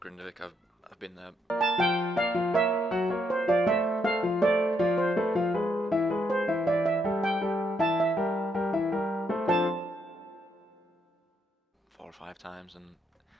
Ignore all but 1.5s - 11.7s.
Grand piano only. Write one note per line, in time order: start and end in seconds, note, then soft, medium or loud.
1.50 1.71 A#3 medium
1.50 1.71 A#4 medium
1.50 1.72 D5 medium
1.78 2.09 F3 medium
1.78 2.09 F4 medium
1.78 2.09 F5 medium
2.16 2.31 A#3 medium
2.16 2.32 A#4 medium
2.16 2.32 D5 medium
2.34 2.50 F3 medium
2.34 2.50 F4 medium
2.34 2.50 F5 medium
2.54 2.84 A#3 medium
2.54 2.84 A#4 medium
2.54 2.85 C#5 medium
2.91 3.06 F#3 medium
2.91 3.07 F#4 medium
2.91 3.07 F#5 medium
3.10 3.41 A#3 medium
3.10 3.41 A#4 medium
3.10 3.41 C#5 medium
3.48 3.63 F3 medium
3.48 3.63 F4 medium
3.48 3.63 F5 medium
3.66 3.97 A3 medium
3.66 3.97 A4 medium
3.66 3.97 C5 medium
4.04 4.19 A3 medium
4.04 4.20 A4 medium
4.04 4.20 C5 medium
4.23 4.38 F3 medium
4.23 4.38 F4 medium
4.23 4.39 F5 medium
4.42 4.72 A3 medium
4.42 4.73 A4 medium
4.42 4.73 C5 medium
4.79 5.10 F3 medium
4.79 5.10 F4 medium
4.79 5.10 F5 medium
5.17 5.32 A3 medium
5.17 5.32 A4 medium
5.17 5.32 B4 medium
5.35 5.50 F3 medium
5.35 5.51 F4 medium
5.35 5.51 F5 medium
5.54 5.85 G#3 medium
5.54 5.85 G#4 medium
5.54 5.85 B4 medium
5.91 6.07 E3 medium
5.91 6.07 E4 medium
5.91 6.07 E5 medium
6.10 6.41 G#3 medium
6.10 6.41 G#4 medium
6.10 6.41 B4 medium
6.48 6.63 E3 medium
6.48 6.63 E4 medium
6.48 6.63 E5 medium
6.67 6.97 E3 medium
6.67 6.97 E4 medium
6.67 6.98 E5 medium
7.04 7.35 G3 medium
7.04 7.35 G4 medium
7.04 7.35 A4 medium
7.41 7.72 G3 medium
7.41 7.72 G4 medium
7.41 7.73 A4 medium
7.79 8.10 E3 medium
7.79 8.10 E4 medium
7.79 8.10 E5 medium
8.17 8.47 G3 medium
8.17 8.48 G4 medium
8.17 8.48 A#4 medium
8.54 8.70 G3 medium
8.54 8.70 G4 medium
8.54 8.70 A#4 medium
8.73 8.88 E3 medium
8.73 8.89 E4 medium
8.73 8.89 E5 medium
8.92 9.23 G3 medium
8.92 9.23 G4 medium
8.92 9.23 A#4 medium
9.29 9.45 A3 medium
9.29 9.45 A4 medium
9.29 9.45 C5 medium
9.48 9.65 F3 medium
9.48 9.65 C4 medium
9.48 9.65 D4 medium
9.48 9.66 F4 medium
9.48 9.66 A4 medium
9.48 9.66 C5 medium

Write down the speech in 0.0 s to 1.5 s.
Grindavik, I've I've been there